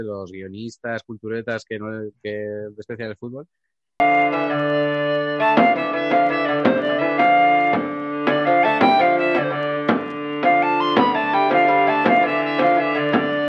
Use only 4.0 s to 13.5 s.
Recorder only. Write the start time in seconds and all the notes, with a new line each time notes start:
Already playing: F5
4.30 E5
4.49 D5
5.40 A5
5.57 F5
5.76 E5
5.93 E5
6.11 F5
6.29 E5
6.45 D5
6.62 C5
6.81 D5
6.98 E5
7.17 F5
8.27 D5
8.45 F5
8.63 A5
8.80 G5
9.01 F5
9.18 E5
9.37 D5
9.42 C5
9.52 D5
10.44 F5
10.62 A5
10.80 C6
10.97 B5
11.14 A5
11.26 A5
11.33 G5
11.52 F5
11.88 A5
12.07 F5
12.25 E5
12.44 E5
12.62 F5
12.79 E5
12.97 D5
13.16 D5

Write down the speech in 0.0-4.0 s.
de los guionistas, culturetas que no que desprecian el fútbol.